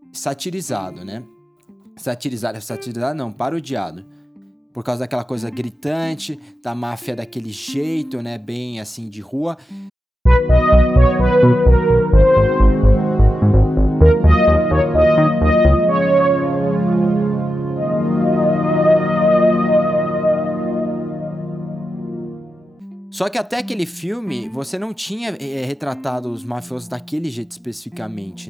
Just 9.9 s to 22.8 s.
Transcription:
10.25 B1 D#3 F#3 B3 F#4 B4
10.49 B1 D#5
10.72 B1
10.96 B1 C#5
11.19 B1 B4
11.43 B2
11.66 B1 A#4
11.89 B1
12.13 G#1 G#3 C4 F#4 C5
12.36 G#1
12.60 G#1
12.83 G#1
13.19 G#1
13.42 G#2
13.54 G#1
13.77 G#1
14.00 D#2 F#3 A#3 F4 A#4
14.24 D#2 D#5
14.47 D#2
14.65 D#5
14.71 D#2 C#5
14.94 D#2 D#5
15.18 D#3
15.41 D#2 D#5
15.64 C#2 C#3 F3 G#3 F4
15.88 C#5
17.76 D#3 F#3 A#3 F4 D#5

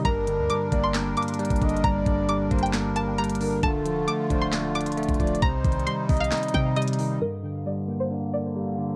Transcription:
Already playing: G3
0.04 G1 G2 D4 A#4 A#5, kick, closed hi-hat
0.27 D3, closed hi-hat
0.39 D2
0.50 G3 D6, closed hi-hat
0.72 G1 A#3 D5, kick, closed hi-hat
0.84 C6
0.94 D4, snare, clap, closed hi-hat
1.17 A#3 D6, closed hi-hat
1.23 closed hi-hat
1.28 closed hi-hat
1.34 closed hi-hat
1.39 G3, closed hi-hat
1.45 closed hi-hat
1.50 G1, kick, closed hi-hat
1.56 closed hi-hat
1.62 G1 D3 D#5, kick, closed hi-hat
1.69 closed hi-hat
1.77 closed hi-hat
1.84 G1 G2 D5 A#5, kick, closed hi-hat
2.06 G1 D3, kick, closed hi-hat
2.29 G3 D6, closed hi-hat
2.51 G1 A#3 C5, kick, closed hi-hat
2.59 closed hi-hat
2.63 G5, closed hi-hat
2.73 D4, snare, clap, closed hi-hat
2.96 A#3 A5, closed hi-hat
3.18 G3 A#5, closed hi-hat
3.24 closed hi-hat
3.30 closed hi-hat
3.35 closed hi-hat
3.40 D3 A#4, open hi-hat
3.63 D1 D3 A3 F4 A4 A5, kick, closed hi-hat
3.85 F3, closed hi-hat
4.08 A3 D6, closed hi-hat
4.30 D1 D4 C5, kick, closed hi-hat
4.42 C6
4.52 D5, snare, clap, closed hi-hat
4.75 D4 D6, closed hi-hat
4.81 closed hi-hat
4.86 C1, closed hi-hat
4.92 closed hi-hat
4.97 A3, closed hi-hat
5.03 closed hi-hat
5.09 D1, kick, closed hi-hat
5.14 closed hi-hat
5.20 D1 F3 D5, kick, closed hi-hat
5.27 closed hi-hat
5.35 closed hi-hat
5.42 C2 C3 G3 D#4 C5 A#5, kick, closed hi-hat
5.64 C2 D#3, kick, closed hi-hat
5.72 closed hi-hat
5.80 closed hi-hat
5.87 G3 C6, closed hi-hat
6.09 C2 C4 D#5, kick, closed hi-hat, open hi-hat
6.17 F5, closed hi-hat
6.24 closed hi-hat
6.31 D#4, snare, clap, closed hi-hat
6.37 closed hi-hat
6.43 closed hi-hat
6.48 closed hi-hat
6.54 C3 C4 G5, kick, closed hi-hat
6.76 G3 D#5, closed hi-hat
6.82 closed hi-hat
6.88 closed hi-hat
6.93 closed hi-hat
6.99 D#3, open hi-hat
7.21 G2 D3 A#3 A#4
7.43 D3
7.66 G3 D5
7.88 A#3
8.00 C5
8.11 D4
8.33 A#3 D5
8.56 G3
8.78 D3

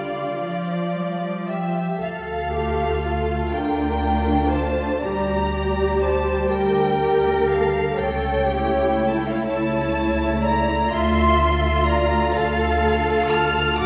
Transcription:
Already playing: D3 G3 F4 D5 F5
0.44 F3
0.95 G3
1.48 F3 G4 E5
2.00 D2 A4 F5
2.52 A3 F4 G4
3.03 F4
3.53 D2 D4 A#4 G5
4.03 A3 F4
4.53 C5 A5
5.01 D2 G3 G4 D5 A#5
5.53 G3 G4
6.01 C5 A5
6.50 D2 A#4 G5
7.00 G3 G4
7.49 A4 F5
7.98 C#2 A4 C#5 G5
8.48 A3 E4 G4
8.98 E4
9.09 A5
9.18 G5
9.28 F5
9.37 G5
9.46 C#2 C#5 A5
9.95 A3 E4
10.43 D5 A#5
10.91 D2 A3 F4 E5 C6
11.39 A3 F4
11.87 D5 A#5
12.35 D2 A4 F5
12.83 A3 F4
13.31 A5 F6
13.78 A1 F#4 F#5 D6

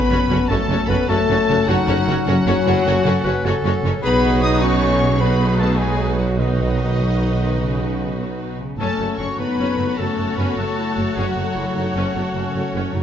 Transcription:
Already playing: F#2 F#3 A3 B3 C#4 B4 C#5 B5
0.09 F#1 F#2 C#4 F#4 A4 C#5
0.28 F#1 F#2 A3 C#4 F#4
0.32 A4 C#5
0.48 F#1 F#2 C#3 A3 C#4 F#4 A4 A5
0.53 A4 C#5
0.67 F#1 F#2 A3 C#4 F#4
0.72 A4 C#5
0.88 F#1 F#2 B3 C#4 F#4 B4 B5
0.92 A4 C#5
1.08 F#1 F#2 A3 C#4 F#4 A4 C#5 A5
1.28 F#1 F#2 C#4 F#4 A4 C#5
1.49 F#1 F#2 A3 C#4 F#4 A4 C#5
1.66 F#1 F#2 F#3 C#4 D#4 F#4 A4 C#5 F#5
1.87 F#1 F#2 C#3 C#4 F#4 A4 C#5
2.07 F#1 F#2 F#4 A4 C#5
2.11 C#4
2.24 F#1 F#2 F#3 C#4 F#4 A4 C#5 F#5
2.45 F#1 F#2 C#4 D#4 F#4 A4 C#5
2.63 F#1 F#2 A3 E4 F#4 A4 C#5
2.67 C#4
2.83 F#1 F#2 C#3 C#4 F#4 A4 C#5
3.04 F#1 F#2 C#4 F#4 A4
3.08 A4 C#5
3.24 F#1 F#2 C#4 F#4 A4 B4 C#5
3.43 F#1 F#2 C#4 F#4 A4 C#5
3.63 F#1 F#2 C#4 F#4 A4 C#5
3.83 F#1 F#2 A3 C#4 F#4 A4 C#5
4.02 B1 B2 F#3 B3 D#4 F#4 G#4 B4 B5
4.42 D#4 D#5 D#6
4.61 C#4 F#4 B4 C#5 C#6
4.81 F#4 A4
5.01 B3 G#4
5.19 F#3 B3 D#4 F#4 B4 B5
5.41 B3
5.58 A3 F#4 A4 A5
5.78 G#3 G#4 G#5
5.99 F#4
6.18 F#3 F#4 F#5
6.38 B2 D#3 F#3 B3 D#4 F#4 B4 D#5
6.59 F#3
6.80 F#4
6.99 B2
7.19 F#4
7.39 D#3 B3
7.59 C#3 F#3
7.79 B3
7.99 F#4
8.18 B2 B4
8.38 F#4
8.58 C#3 B3
8.77 F#1 F#2 F#3 A3 C#4 F#4 A4 C#5 A5
8.98 F#1 F#2 A3
9.17 F#1 F#2 F#3 C#4 F#4 C#5 C#6
9.37 F#1 F#2 A3 B3 D#4 B4 C#5 B5
9.57 F#1 F#2 C#4 F#4
9.77 F#1 F#2 A3
9.97 F#1 F#2 C#3 F#3 A3 C#4 A4 A5
10.17 F#1 F#2 A3
10.36 F#1 F#2 B3 C#4 F#4 B4 B5
10.56 F#1 F#2 A3 F#4 A4 C#5 A5
10.77 E4 F#4
10.96 F#1 F#2 A3 F#4
11.15 F#1 F#2 F#3 C#4 F#4 G#4 F#5
11.35 F#1 F#2 C#3 A3 F#4
11.55 F#1 F#2 F#3 E4 F#4
11.75 F#1 F#2 F#3 A3 D#4 F#4 C#5 F#5
11.93 F#1 F#2 C#4 F#4
12.14 F#1 F#2 A3 B3
12.33 F#1 F#2 C#3 F#3 C#4
12.53 F#1 F#2 A3
12.73 F#1 F#2 C#4 F#4
12.93 F#1 F#2 A3 D#4 C#5

